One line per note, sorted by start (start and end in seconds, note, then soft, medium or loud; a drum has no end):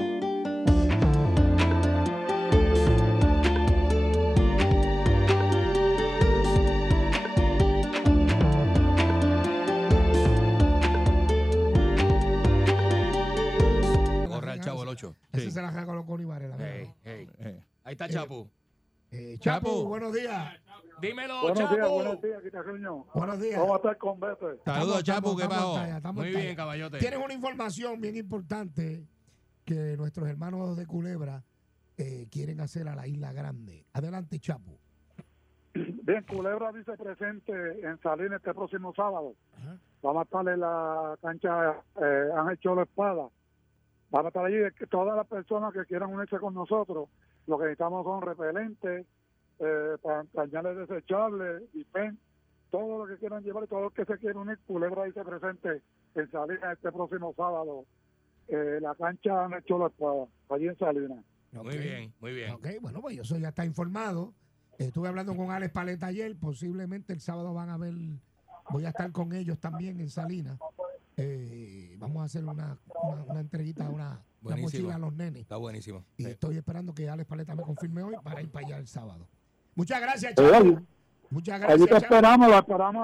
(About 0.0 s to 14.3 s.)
0.00 0.69 G3 medium
0.00 0.69 A#3 medium
0.00 0.69 D4 medium
0.00 0.19 F4 medium
0.22 0.42 G4 medium
0.45 0.65 D4 medium
0.65 0.92 D2 loud
0.65 2.47 F3 medium
0.65 4.33 F3 medium
0.65 2.48 A3 medium
0.65 0.87 D4 loud
0.65 11.71 D5 medium
0.65 4.33 A5 medium
0.65 kick loud
0.65 closed hi-hat medium
0.65 crash loud
0.70 2.50 D4 medium
0.90 1.01 A2 loud
0.90 1.34 E4 medium
0.90 clap loud
0.90 closed hi-hat medium
1.02 1.26 D3 loud
1.02 kick loud
1.13 closed hi-hat medium
1.25 1.36 F2 loud
1.37 2.03 F2 loud
1.37 1.57 D4 medium
1.37 kick loud
1.37 closed hi-hat medium
1.59 1.80 E4 medium
1.59 clap loud
1.59 closed hi-hat medium
1.71 cross-stick medium
1.83 2.03 D4 medium
1.83 closed hi-hat medium
2.06 2.26 F4 medium
2.06 closed hi-hat medium
2.28 2.49 G4 medium
2.28 closed hi-hat medium
2.50 2.85 D2 loud
2.50 4.32 F3 medium
2.50 4.33 A3 medium
2.50 2.72 A4 loud
2.50 kick loud
2.50 closed hi-hat medium
2.54 4.34 D4 medium
2.75 3.19 F4 medium
2.75 open hi-hat medium
2.87 3.20 A2 loud
2.87 kick loud
2.98 closed hi-hat medium
3.21 3.66 D2 loud
3.21 3.41 D4 medium
3.21 kick loud
3.21 closed hi-hat medium
3.44 3.88 F4 medium
3.44 clap loud
3.44 closed hi-hat medium
3.56 cross-stick medium
3.68 4.15 D2 loud
3.68 kick medium
3.68 closed hi-hat loud
3.90 4.11 A4 medium
3.90 closed hi-hat medium
4.14 4.27 E2 loud
4.14 closed hi-hat medium
4.25 4.36 D2 loud
4.34 4.61 G1 loud
4.34 6.16 G3 medium
4.34 6.18 A#3 medium
4.34 4.57 F4 loud
4.34 8.02 G4 medium
4.34 8.02 A#5 loud
4.34 kick loud
4.34 closed hi-hat medium
4.39 6.19 D4 medium
4.60 4.71 G2 loud
4.60 5.03 G4 medium
4.60 clap loud
4.60 closed hi-hat medium
4.71 5.05 G1 loud
4.71 kick loud
4.83 closed hi-hat medium
5.06 5.65 G2 loud
5.06 5.26 F4 medium
5.06 kick loud
5.06 closed hi-hat medium
5.29 5.49 G4 medium
5.29 clap loud
5.29 closed hi-hat medium
5.41 cross-stick medium
5.52 5.72 F4 medium
5.52 closed hi-hat loud
5.64 6.18 F1 loud
5.75 5.95 G4 medium
5.75 closed hi-hat medium
5.98 6.18 A4 medium
5.98 closed hi-hat medium
6.19 6.55 G1 loud
6.19 7.33 G3 medium
6.19 7.34 A#3 medium
6.19 6.41 A#4 loud
6.19 kick loud
6.19 closed hi-hat medium
6.24 7.36 D4 medium
6.44 6.88 G4 medium
6.44 closed hi-hat soft
6.44 open hi-hat medium
6.56 6.89 G1 loud
6.56 kick loud
6.56 closed hi-hat medium
6.67 closed hi-hat medium
6.91 7.13 G1 loud
6.91 7.11 E4 medium
6.91 kick loud
6.91 closed hi-hat medium
7.13 clap loud
7.13 closed hi-hat medium
7.25 cross-stick medium
7.36 7.59 G1 loud
7.36 8.05 G3 medium
7.36 8.06 A#3 soft
7.36 8.07 D4 medium
7.36 7.57 F4 medium
7.36 kick medium
7.36 closed hi-hat medium
7.60 7.82 G1 loud
7.60 7.80 G4 medium
7.60 kick medium
7.60 closed hi-hat medium
7.83 8.03 D4 medium
7.83 closed hi-hat medium
7.94 clap loud
8.04 8.31 D2 loud
8.04 9.86 F3 medium
8.04 11.72 F3 medium
8.04 9.87 A3 medium
8.04 8.26 D4 loud
8.04 11.72 A5 loud
8.04 kick loud
8.04 closed hi-hat medium
8.08 9.88 D4 medium
8.29 8.40 A2 loud
8.29 8.72 E4 medium
8.29 clap loud
8.29 closed hi-hat medium
8.41 8.65 D3 loud
8.41 kick loud
8.52 closed hi-hat medium
8.64 8.75 F2 loud
8.75 9.42 F2 loud
8.75 8.95 D4 medium
8.75 kick loud
8.75 closed hi-hat medium
8.98 9.19 E4 medium
8.98 clap loud
8.98 closed hi-hat medium
9.10 cross-stick medium
9.22 9.42 D4 medium
9.22 closed hi-hat loud
9.44 9.65 F4 medium
9.44 closed hi-hat medium
9.68 9.88 G4 medium
9.68 closed hi-hat medium
9.88 10.24 D2 loud
9.88 11.70 F3 medium
9.88 11.72 A3 medium
9.88 10.11 A4 loud
9.88 kick loud
9.88 closed hi-hat medium
9.93 11.73 D4 medium
10.14 10.57 F4 medium
10.14 open hi-hat medium
10.25 10.58 A2 loud
10.25 kick loud
10.37 closed hi-hat medium
10.60 11.04 D2 loud
10.60 10.80 D4 medium
10.60 kick loud
10.60 closed hi-hat medium
10.83 11.26 F4 medium
10.83 clap loud
10.83 closed hi-hat medium
10.94 cross-stick medium
11.06 11.54 D2 loud
11.06 kick medium
11.06 closed hi-hat loud
11.29 11.49 A4 medium
11.29 closed hi-hat medium
11.52 11.65 E2 loud
11.52 closed hi-hat medium
11.64 11.75 D2 loud
11.73 12.00 G1 loud
11.73 13.55 G3 medium
11.73 13.56 A#3 medium
11.73 11.95 F4 loud
11.73 14.26 G4 medium
11.73 14.26 D5 medium
11.73 14.26 A#5 medium
11.73 kick loud
11.73 closed hi-hat medium
11.78 13.57 D4 medium
11.98 12.09 G2 loud
11.98 12.42 G4 medium
11.98 clap loud
11.98 closed hi-hat medium
12.10 12.43 G1 loud
12.10 kick loud
12.21 closed hi-hat medium
12.44 13.04 G2 loud
12.44 12.65 F4 medium
12.44 kick loud
12.44 closed hi-hat medium
12.67 12.88 G4 medium
12.67 clap loud
12.67 closed hi-hat medium
12.79 cross-stick medium
12.91 13.11 F4 medium
12.91 closed hi-hat medium
13.02 13.57 F1 loud
13.13 13.34 G4 medium
13.13 closed hi-hat medium
13.37 13.57 A4 medium
13.37 closed hi-hat medium
13.58 13.93 G1 loud
13.58 14.26 G3 medium
13.58 14.26 A#3 medium
13.58 13.80 A#4 loud
13.58 kick loud
13.58 closed hi-hat medium
13.62 14.26 D4 medium
13.83 14.26 G4 medium
13.83 closed hi-hat soft
13.83 open hi-hat medium
13.94 14.26 G1 loud
13.94 kick loud
13.94 closed hi-hat medium
14.06 closed hi-hat medium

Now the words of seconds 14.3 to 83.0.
gorra del chavo el 8. Ese Sí. se la regaló Connie Varela. Hey, hey. Eh, Ahí está Chapu. Eh, Chapu, Chapu. buenos días. Dímelo, Buenos días, Chapu. buenos días, Quitajeño. Buenos días. ¿Cómo está el convete? Saludos, Estamos- Chapu, ¿qué pasó? Muy bien, caballote. Tienes una información bien importante que nuestros hermanos de Culebra eh, quieren hacer a la Isla Grande. Adelante, Chapu. Bien, Culebra dice presente en Salinas este próximo sábado. Vamos a estar en la cancha eh, Ángel Cholo Espada. Vamos a estar allí. Todas las personas que quieran unirse con nosotros, lo que necesitamos son repelentes, eh, pa- pañales desechables, y pen, todo lo que quieran llevar todo lo que se quiera unir. Culebra dice presente en Salinas este próximo sábado. Eh, la cancha Ángel Cholo Espada, allí en Salinas. Muy bien, muy bien. Ok, bueno, pues eso ya está informado. Estuve hablando con Alex Paleta ayer. Posiblemente el sábado van a ver. Voy a estar con ellos también en Salinas. Eh, vamos a hacer una, una, una entreguita, una, una mochila a los nenes. Está buenísimo. Y Sí. estoy esperando que Alex Paleta me confirme hoy para ir para allá el sábado. Muchas gracias, Oye, Chavo. Muchas Allí gracias, te Chavo. esperamos, lo esperamos